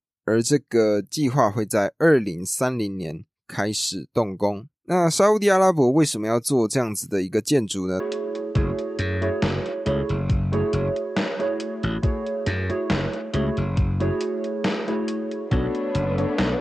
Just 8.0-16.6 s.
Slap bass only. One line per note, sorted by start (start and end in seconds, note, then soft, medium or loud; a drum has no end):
8.55 8.70 F#1 medium
8.99 9.28 F#2 loud
9.42 9.57 F#1 medium
9.86 10.01 C#2 medium
10.09 10.61 F#1 medium
10.73 10.88 F#1 medium
11.83 11.96 A1 medium
12.47 12.70 F#2 loud
12.70 muted slap bass stroke soft
12.91 13.05 F#1 medium
13.34 13.49 C#2 medium
13.57 14.09 F#1 medium
15.51 15.66 B1 medium
15.95 16.24 F#1 loud
16.38 16.53 B1 loud